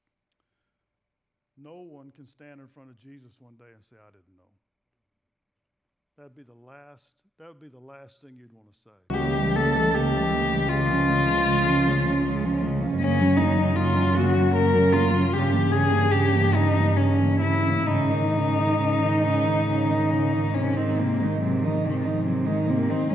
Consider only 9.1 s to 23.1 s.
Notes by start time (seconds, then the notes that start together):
Already playing: C#2
9.14 C#3 G4
9.18 A#3
9.35 E3 G3
9.55 C#3 A#3 A4
9.75 E3
9.79 G3
9.94 C#3 A#3 G4
10.14 E3 G3
10.33 C#3 A#3
10.51 E3 G3
10.69 C#3 G#3 F4
10.90 F3 C#4
11.08 C#3 G#3
11.27 F3 C#4
11.48 C#3 G#3
11.66 F3 C#4
11.87 C#3 G#3
12.06 F3 C#4
12.25 C#3 G#3
12.44 F3 C#4
12.62 C#3 G#3
12.80 F3 C#4
12.99 F#2 C#3 A#3 C#4
13.20 F#3 C#4
13.37 C#3 A#3 D#4
13.58 F#3 C#4
13.75 C#3 A#3 F4
13.95 F#3 C#4
14.14 C#3 A#3 F#4
14.35 F#3 C#4
14.55 C#3 A#3 A#4
14.74 F#3 C#4
14.92 C#3 A#3 F4
15.10 F#3 C#4
15.30 G2 C#3 G4
15.35 C#4
15.50 E3 A#3
15.70 C#3 C#4 G#4
15.90 E3 A#3
16.11 C#3 C#4 G4
16.32 E3 A#3
16.53 C#3 C#4 D#4
16.75 E3 A#3
16.96 C#3 C#4
17.00 C#4
17.19 E3
17.23 A#3
17.40 C#3 E4
17.46 C#4
17.64 E3
17.69 A#3
17.86 G#2 C#3 D#4
17.90 C#4
18.10 D#3 D#4
18.32 C#3 C#4
18.55 D#3 D#4
18.77 C#3 C#4
18.99 D#3 D#4
19.20 C#3 C#4
19.43 D#3 D#4
19.66 C#3 C#4
19.87 D#3 D#4
20.10 C#3 C#4
20.33 D#3 D#4
20.54 C3 C4 C#4
20.76 D#3 C4 D#4
20.98 C3 A#3 C4
21.20 D#3 G#3 D#4
21.41 C3 F#3 C4
21.62 D#3 F3 D#4
21.82 C3 D#3 C4
22.03 D#3 F3 D#4
22.24 C3 F#3 C4
22.46 D#3 G#3 D#4
22.67 C3 A#3 C4
22.88 D#3 C4 D#4
23.08 C#2 G#3 C#4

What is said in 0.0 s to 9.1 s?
No one can stand in front of Jesus one day and say, I didn't know. That'd be the last, that would be the last thing you'd want to say.